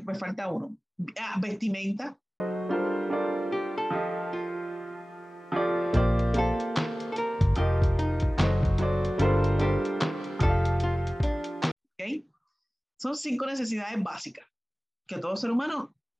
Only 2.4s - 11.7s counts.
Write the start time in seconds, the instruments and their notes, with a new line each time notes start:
Already playing: upright piano F#3 F#4 A4 C5 D#5, hollow-body jazz guitar D#4
2.69 upright piano G3 D4 F4 A4 A#4 C5, hollow-body jazz guitar F4
3.09 upright piano G3 D4 F4 A4 A#4 D5
3.52 hollow-body jazz guitar G4
3.78 hollow-body jazz guitar A4
3.90 upright piano F3 F4 G4 A4 D#5
4.33 hollow-body jazz guitar F4
5.52 upright piano F3 F4 G4 A4
5.56 upright piano D5
5.93 fingered electric bass A#1, upright piano A#3 F4 G4 C5 D5, kick, closed hi-hat
6.19 closed hi-hat
6.34 upright piano A#3 F4 G4 C5 F5, closed hi-hat
6.39 hollow-body jazz guitar A4
6.60 closed hi-hat
6.76 snare, clap, closed hi-hat
7.00 closed hi-hat
7.12 hollow-body jazz guitar A4, closed hi-hat
7.18 hollow-body jazz guitar A#4
7.41 fingered electric bass G1, kick, closed hi-hat
7.56 fingered electric bass F1, upright piano F3 F4 G4 A#4 D#5, hollow-body jazz guitar G4, closed hi-hat
7.82 kick, closed hi-hat
7.99 hollow-body jazz guitar D#4, closed hi-hat
8.20 kick, closed hi-hat
8.37 fingered electric bass F#1, upright piano F#3 F#4 A4 C5 D#5, snare, clap, closed hi-hat
8.63 kick, closed hi-hat
8.78 upright piano F#3 F#4 A4 C5, closed hi-hat
8.82 upright piano D5
9.05 closed hi-hat
9.18 fingered electric bass G1, upright piano G3 D4 F4 A4 A#4 C5, closed hi-hat
9.44 closed hi-hat
9.58 upright piano G3 D4 F4 A4 A#4, hollow-body jazz guitar G4, closed hi-hat
9.62 upright piano C5
9.85 closed hi-hat
10.01 snare, clap, closed hi-hat
10.24 closed hi-hat
10.39 fingered electric bass F1, upright piano F3 F4 G4 A4 D5, hollow-body jazz guitar A4, kick, closed hi-hat
10.49 upright piano F5
10.65 closed hi-hat
10.80 hollow-body jazz guitar F4, closed hi-hat
11.07 closed hi-hat
11.20 hollow-body jazz guitar D4, kick, closed hi-hat
11.44 closed hi-hat
11.63 snare, clap, closed hi-hat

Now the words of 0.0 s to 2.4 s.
me falta uno. Ah, vestimenta,